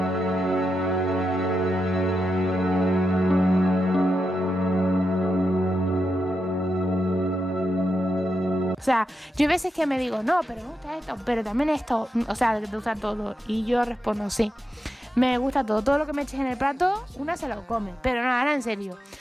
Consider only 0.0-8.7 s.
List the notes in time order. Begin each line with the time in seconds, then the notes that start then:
Already playing: F#2 F#3 C#4 F#4 A4 E5 F#5
3.30 C#4
3.94 C#4